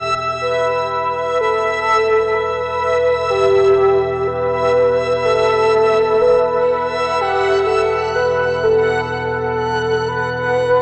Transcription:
Already playing: synth drone E2 B2, synth texture E5
0.41 soft synth lead B4
1.41 soft synth lead A4
2.34 soft synth lead B4
3.30 soft synth lead G4
4.28 soft synth lead B4
5.25 soft synth lead A4
6.21 soft synth lead B4
6.27 synth texture F#5
7.21 soft synth lead G4
7.66 soft synth lead A4
8.15 soft synth lead B4
8.63 soft synth lead A4
9.16 soft synth lead A4
10.08 soft synth lead B4

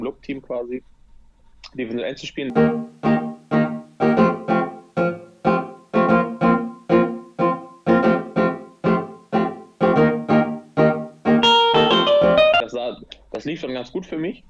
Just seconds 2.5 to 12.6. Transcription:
2.55 nylon-string guitar D#3 A#3 D#4 G4
3.03 nylon-string guitar D#3 A#3 D#4 G4
3.51 nylon-string guitar D#3 A#3 D#4 G4
4.00 nylon-string guitar D#3 A#3 D#4 G4
4.17 nylon-string guitar F3 A3 C4 G4
4.48 nylon-string guitar F3 A3 C4 G4
4.97 nylon-string guitar F3, muted nylon-string guitar stroke
5.45 nylon-string guitar F3 A3 C4 G4
5.94 nylon-string guitar F3 A3 C4 G4
6.09 nylon-string guitar F3 A#3 F4, muted nylon-string guitar stroke
6.41 nylon-string guitar F3 A#3 C4 F4
6.89 nylon-string guitar F3 A#3 C4 F4
7.39 nylon-string guitar F3 C4 F4, muted nylon-string guitar stroke
7.86 nylon-string guitar F3 A#3 C4 F4
8.02 nylon-string guitar F3 A3 C4 G4
8.36 nylon-string guitar F3 A3 C4 G4
8.84 nylon-string guitar F3 A3 C4 G4
9.33 nylon-string guitar F3 A3 C4 G4
9.81 nylon-string guitar F3 A3 C4 G4
9.96 nylon-string guitar D#3 A#3 D#4, muted nylon-string guitar stroke
10.28 nylon-string guitar D#3 A#3 D#4 G4
10.77 nylon-string guitar D#3 A#3 D#4 G4
11.25 nylon-string guitar D#3 A#3 D#4 G4
11.43 clean electric guitar A#4
11.73 nylon-string guitar D#3 A#3 D#4 G4, clean electric guitar A4
11.90 nylon-string guitar F3 A3 C4 G4, clean electric guitar C5
12.07 clean electric guitar D5
12.21 nylon-string guitar F3 A3 C4 G4
12.38 clean electric guitar D#5
12.54 clean electric guitar F5

